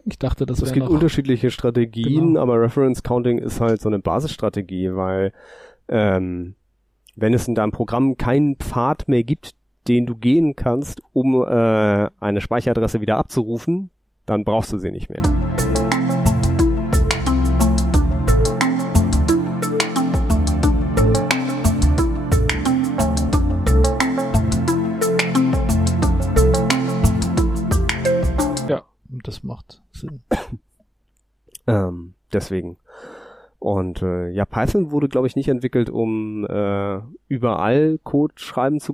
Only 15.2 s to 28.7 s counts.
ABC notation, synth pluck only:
X:1
M:4/4
L:1/16
Q:"Swing 16ths" 1/4=89
K:F
V:1 name="Synth pluck"
D2 A z C z A, z E z A z C z A, z | D2 A z C z A, z E z A z C z A, z | D2 A z C z A, z E z A z C z A, z | D2 A z C z A, z E z A z C z A, z |
D2 A z C z A, z E z G z c2 D2 |]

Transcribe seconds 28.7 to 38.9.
Ja, das macht Sinn. Ähm, deswegen. Und äh, ja, Python wurde, glaube ich, nicht entwickelt, um äh, überall Code schreiben zu